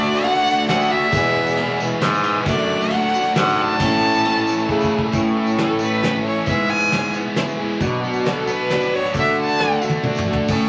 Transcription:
Already playing: bass clarinet D2, steel-string acoustic guitar D3 A3 D4 F#4, tonewheel organ F#4 D5 A5, fiddle D5
0.14 tambourine
0.22 steel-string acoustic guitar D3 A3 D4 F#4, fiddle F#5, ride
0.46 tambourine
0.67 bass clarinet D2, steel-string acoustic guitar D3 A3 D4 F#4, fiddle F#5, snare, ride
0.80 tambourine
0.90 steel-string acoustic guitar A3 D4 F#4, fiddle E5
1.12 bass clarinet E2, steel-string acoustic guitar E2 B2 E3 G#3 B3 G#4, tonewheel organ G#4 E5 B5, kick, ride, tambourine
1.46 tambourine
1.57 steel-string acoustic guitar E3 G#3 B3, ride
1.61 steel-string acoustic guitar G#4
1.80 steel-string acoustic guitar E3 G#3 B3 G#4, tambourine
2.01 overdriven electric guitar E2 B2, bass clarinet G#2, steel-string acoustic guitar E3 G#3 B3 G#4, snare, ride
2.14 tambourine
2.23 ride
2.46 bass clarinet F#2, steel-string acoustic guitar F#3 A3 D4 F#4, tonewheel organ A4 F#5 D6, fiddle D5, kick, ride, tambourine
2.81 tambourine
2.90 steel-string acoustic guitar F#3 A3 D4, fiddle F#5, ride
2.95 steel-string acoustic guitar F#4
3.14 steel-string acoustic guitar A3 D4 F#4, tambourine
3.35 bass clarinet G#2, steel-string acoustic guitar F#3 D4 F#4, overdriven electric guitar A3, snare, ride
3.39 fiddle F#5
3.47 tambourine
3.62 fiddle A5
3.79 steel-string acoustic guitar A2 E3 A3 C#4 E4, bass clarinet A2, tonewheel organ A4 E5 C#6, overdriven electric guitar A4, kick, ride, tambourine
4.13 tambourine
4.24 steel-string acoustic guitar E3 A3 C#4 E4, ride
4.47 tambourine
4.68 overdriven electric guitar A2 A4, bass clarinet C#3, steel-string acoustic guitar E3 A3 C#4 E4, kick, tambourine
4.80 kick, tambourine
4.99 kick
5.12 steel-string acoustic guitar A2 E3 A3 C#4 E4, bass clarinet A2, tonewheel organ A4 E5 C#6, kick, closed hi-hat, tambourine
5.37 overdriven electric guitar A3
5.46 tambourine
5.57 steel-string acoustic guitar E3 A3 C#4 E4, snare, closed hi-hat
5.61 fiddle A4
5.79 steel-string acoustic guitar C#4 E4, fiddle B4, tambourine
5.83 steel-string acoustic guitar A3
6.02 steel-string acoustic guitar E3 A3 C#4 E4, snare, closed hi-hat
6.26 overdriven electric guitar E3, fiddle C#5
6.45 bass clarinet G#2, steel-string acoustic guitar G#3 B3 E4 G#4, tonewheel organ G#4 B5, fiddle E5, kick, closed hi-hat, tambourine
6.69 overdriven electric guitar B3, fiddle G#5, tambourine
6.80 tambourine
6.91 steel-string acoustic guitar G#3 B3 E4 G#4, snare, closed hi-hat
7.13 steel-string acoustic guitar B3 E4 G#4, tambourine
7.36 steel-string acoustic guitar G#3 B3 E4 G#4, snare, closed hi-hat
7.47 tambourine
7.57 overdriven electric guitar G#3, steel-string acoustic guitar B3 E4 G#4
7.80 steel-string acoustic guitar B2 F#3 B3 D4 F#4, bass clarinet B2, tonewheel organ B4 F#5 D6, kick, closed hi-hat, tambourine
8.03 overdriven electric guitar B3, tambourine
8.14 tambourine
8.24 steel-string acoustic guitar F#3 B3 D4 F#4, snare, closed hi-hat
8.29 fiddle A4
8.47 steel-string acoustic guitar B3 D4 F#4, tambourine
8.51 fiddle B4
8.69 steel-string acoustic guitar F#3 B3 D4 F#4, snare, closed hi-hat
8.80 tambourine
8.92 overdriven electric guitar F#3, steel-string acoustic guitar B3 D4 F#4, fiddle C#5
9.14 steel-string acoustic guitar D3 A3 D4 F#4, bass clarinet D3, tonewheel organ A4 F#5, kick, closed hi-hat, tambourine
9.19 fiddle E5
9.38 overdriven electric guitar A3, fiddle A5
9.48 tambourine
9.59 steel-string acoustic guitar D3 A3 D4 F#4, snare
9.71 tambourine
9.81 steel-string acoustic guitar A3 D4 F#4, tambourine
9.89 high tom
10.03 steel-string acoustic guitar D3 A3 D4 F#4, mid tom, tambourine
10.15 mid tom, tambourine
10.26 overdriven electric guitar D3, steel-string acoustic guitar A3 D4 F#4
10.33 floor tom
10.48 steel-string acoustic guitar A2 E3 A3 C#4 A4, bass clarinet A2, tonewheel organ E5 C#6, kick, crash, tambourine

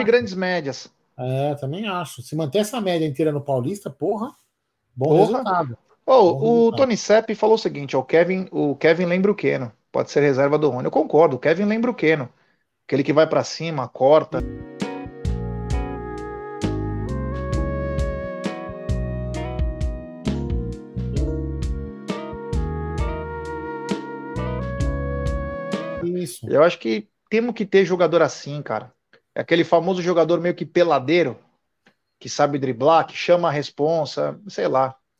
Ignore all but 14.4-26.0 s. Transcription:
Already playing: fingered electric bass G#1, woodwind section C#3 B3 F#4 A#4, fm electric piano B3 C#4 D#4 F#4 A#4 C#5
14.60 muted fingered electric bass stroke
14.80 clean electric guitar C#4 F#4 B4, flugelhorn A#4, snare, closed hi-hat
15.06 muted fingered electric bass stroke
15.25 fingered electric bass A#1, flugelhorn G#4, kick, snare, closed hi-hat
15.70 clean electric guitar C#4 F#4 B4, kick, closed hi-hat
16.18 closed hi-hat
16.61 fingered electric bass G#1, woodwind section C3 A3 F#4, fm electric piano A3 C4 D#4 F#4, snare, closed hi-hat
16.65 fm electric piano G#4
17.07 fingered electric bass C2, flugelhorn C5, closed hi-hat
17.32 flugelhorn C#5, snare
17.50 fingered electric bass C#2, woodwind section E3 B3 F#4 D#5, fm electric piano F#3 B3 D#4, kick, closed hi-hat
17.56 fm electric piano E4 G#4
17.98 kick, closed hi-hat
18.24 muted fingered electric bass stroke
18.44 clean electric guitar E4 F#4 B4, snare, closed hi-hat
18.69 muted fingered electric bass stroke
18.89 fingered electric bass B1, kick, closed hi-hat
19.34 clean electric guitar E4 F#4 B4, closed hi-hat
19.59 kick
19.81 kick, closed hi-hat
20.24 fingered electric bass C#2, woodwind section C#3 F4 A#4, fm electric piano G#3 B3 D#4 F4, snare, closed hi-hat
20.29 fm electric piano G#4
20.35 fm electric piano A#4
20.50 fingered electric bass A#1, kick
20.72 closed hi-hat
20.96 fingered electric bass B1, snare
21.13 fingered electric bass C#2, fm electric piano G#3 C#4, woodwind section G#3 F#4, kick, closed hi-hat
21.17 fm electric piano D#4 E4 A4
21.27 fm electric piano A#4
21.62 kick, closed hi-hat
21.87 muted fingered electric bass stroke
22.08 clean electric guitar E4 A#4 D#5, flugelhorn A#4, snare, closed hi-hat
22.33 muted fingered electric bass stroke
22.53 fingered electric bass D#2, flugelhorn G#4, kick, snare, closed hi-hat
22.98 clean electric guitar E4 A#4 D#5, flugelhorn A#4, kick, closed hi-hat
23.45 closed hi-hat
23.88 fm electric piano G#3 C#4 D#4 E4 A4, muted clean electric guitar stroke, snare, closed hi-hat
23.99 fm electric piano A#4
24.35 fingered electric bass B1, clean electric guitar E4 A#4 D#5, flugelhorn B4, closed hi-hat
24.59 flugelhorn C#5, snare
24.78 fingered electric bass C#2, woodwind section E3 B3, fm electric piano G#3 C#4, kick, closed hi-hat
24.82 fm electric piano D#4 E4 B4
25.26 kick, closed hi-hat
25.52 muted fingered electric bass stroke
25.72 clean electric guitar E4 B4 D#5, snare, closed hi-hat
25.97 muted fingered electric bass stroke

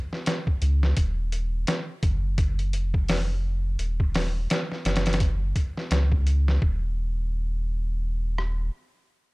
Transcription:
0.13 snare
0.26 snare, closed hi-hat
0.47 kick
0.62 sub bass C#2, closed hi-hat
0.83 snare
0.97 sub bass D#1, kick, closed hi-hat
1.32 closed hi-hat
1.67 snare, closed hi-hat
2.03 sub bass F#1, kick, closed hi-hat
2.38 kick, closed hi-hat
2.59 closed hi-hat
2.73 sub bass F1, closed hi-hat
2.94 kick
3.09 snare, open hi-hat
3.79 sub bass D#1, closed hi-hat
4.00 kick
4.15 snare, open hi-hat
4.50 snare, closed hi-hat
4.72 snare
4.85 sub bass F#1, snare, closed hi-hat
4.96 snare, closed hi-hat
5.06 snare, closed hi-hat
5.13 snare, closed hi-hat
5.20 kick, closed hi-hat
5.56 kick, closed hi-hat
5.77 snare
5.91 sub bass C#2, snare, closed hi-hat
6.12 kick
6.27 closed hi-hat
6.48 snare
6.62 sub bass D#1, kick
8.38 cross-stick

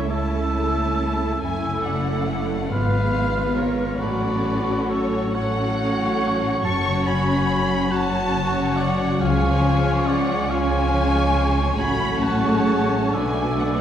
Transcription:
Already playing: double bass section C#2, cello section C#3, harp C#3 A3 C#4 E4 C#5, french horn section A3, viola section C#4, oboe C#5, violin section E5
0.10 french horn section A3 E4, viola section A3 C#4, violin section E4 A4 A5, clarinet A4, harp C#5, oboe E5, flute E6
0.34 harp E4
0.56 harp C#4
0.78 harp A3
1.21 harp A3
1.41 double bass section F#1, cello section F#2, harp F#2, french horn section A3 E4, viola section A3 C#4, violin section E4 A4 G#5, clarinet A4, oboe E5, flute E6
1.64 harp C#3
1.84 harp A3, oboe D5, violin section F#5
2.28 harp C#5
2.48 harp E4
2.69 double bass section G#1, harp G#2, cello section G#2, viola section G#3 B3, french horn section B3 F4, violin section F4 B4 F5, oboe B4, clarinet B4, flute F6
2.91 harp G#3
3.34 harp F4
3.56 oboe A#4, harp B4, violin section C#5
3.78 harp F4
3.99 double bass section A1, cello section A2, harp A2, french horn section F#3 C#4, viola section F#3 C#4, violin section F#4 A4 D5, clarinet F#4, oboe B4, flute C#6
4.20 harp A3
4.43 harp F#3
4.88 oboe A4, violin section C#5, harp C#5
5.13 harp C#4
5.35 french horn section F#3 C#4, viola section F#3 C#4, violin section F#4 A4 F#5, clarinet F#4, oboe C#5, harp C#5, flute C#6
5.58 harp C#4
6.01 harp F#3
6.22 harp A3
6.43 harp F#3
6.64 double bass section F#1, harp F#2, cello section F#2, viola section F#3 C#4, french horn section F#3 C#4, violin section F#4 C#5 C#6, clarinet F#4, oboe A5, flute C#6
6.86 harp C#3
7.07 harp F#3, oboe G#5, violin section B5
7.28 harp C#4
7.49 harp C#5
7.71 harp C#4
7.90 viola section F#3 C#4, french horn section F#3 C#4, violin section F#4 C#5 A5, clarinet F#4, oboe F#5, flute C#6
8.13 harp C#4
8.34 harp C#3
8.56 harp F#3
8.77 harp C#3, oboe D5, violin section F#5
8.99 harp F#3
9.21 double bass section C#2, cello section C#3, harp C#3, viola section F3 C#4, french horn section F3 C#4, clarinet F4, violin section G#4 C#5 G#5, oboe F5, flute C#6
9.44 harp F3
9.86 harp C#5
10.07 oboe D5, violin section F#5
10.27 harp C#5
10.48 viola section F3 C#4, french horn section F3 C#4, harp F4, clarinet F4, violin section G#4 C#5 G#5, oboe F5, flute C#6
10.71 harp C#5
10.93 harp F3
11.15 viola section G#3
11.35 harp F3
11.78 double bass section A1, harp A2, cello section A2, french horn section F#3 C#4, viola section A3 C#4, clarinet F#4, violin section F#4 C#5 B5, oboe G#5, flute C#6
12.00 harp A3
12.23 harp F#3, oboe F#5, violin section A5
12.45 french horn section G#3, harp C#4, clarinet G#4
12.67 harp C#5
13.11 double bass section B1, harp B2, cello section B2, french horn section A3 D4, viola section A3 D4, violin section F#4 B4 G#5, clarinet A4, oboe E5, flute D6
13.36 harp F#3
13.59 harp A3, oboe D5, violin section F#5
13.68 violin section G#5
13.76 violin section F#5

